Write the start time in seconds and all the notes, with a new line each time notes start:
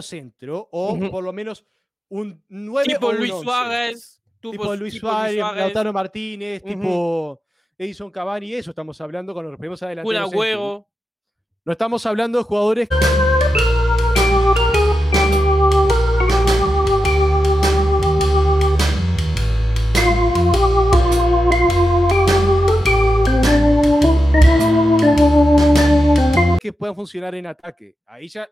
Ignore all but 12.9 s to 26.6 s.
Already playing: D2 C5
13.01 snare, hi-hat pedal, ride
13.41 D5, ride
13.55 A#1 A4 A#4, ride
13.98 ride
14.15 G4, snare, hi-hat pedal, ride
14.56 A#4, ride
14.73 D2 G#4, ride
15.12 G4, snare, ride
15.32 hi-hat pedal
15.71 ride
15.88 A#1 A#4, ride
16.20 F#4
16.28 G4, snare, ride
16.47 snare, hi-hat pedal, ride
16.66 D2
16.86 G#1, ride
17.05 D2 G4, ride
17.44 ride
17.63 snare, hi-hat pedal, ride
18.02 D#2, ride
18.20 D2, ride
18.61 ride
18.79 snare, hi-hat pedal, ride
18.97 F2
19.16 D#2, ride
19.36 A1, ride
19.76 ride
19.95 F4, snare, hi-hat pedal, ride
20.35 F2, ride
20.52 A#1 G4, ride
20.92 F4, kick, ride
21.11 hi-hat pedal
21.52 F4, ride
21.69 F1, ride
22.09 G4, ride
22.27 snare, hi-hat pedal, ride
22.68 A4, ride
22.85 A1 G4, ride
23.25 C4, ride
23.43 D4, snare, hi-hat pedal, ride
23.83 A1, ride
24.01 C#2 E4, ride
24.34 D#4
24.41 E4, kick, ride
24.59 A2, hi-hat pedal
24.99 D4, ride
25.16 D2, ride
25.58 snare, ride
25.75 D4, snare, hi-hat pedal, ride
26.15 C4, ride
26.33 F2 F4, ride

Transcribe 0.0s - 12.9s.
centro, o por lo menos un 9 Tipo o un Luis 11. Suárez. Tipo Luis Suárez, Lautaro Martínez, tipo Edison Cavani, eso estamos hablando cuando nos referimos a Un delantero centro. agüero. No estamos hablando de jugadores